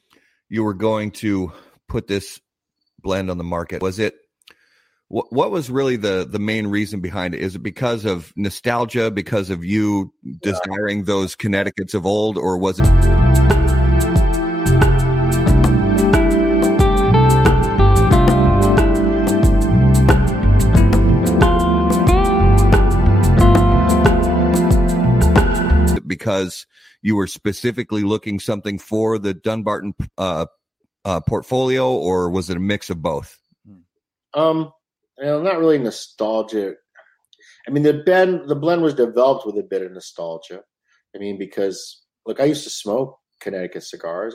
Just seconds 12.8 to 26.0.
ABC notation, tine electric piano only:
X:1
M:4/4
L:1/16
Q:1/4=91
K:C
V:1 name="Tine electric piano"
z16 | [G,A,DE]3 [G,A,DG] z12 | [G,A,De]3 [G,A,DG] z12 | [F,A,B,E]3 [F,A,B,F] z12 |
[F,A,B,e]3 [F,A,B,F] z12 |]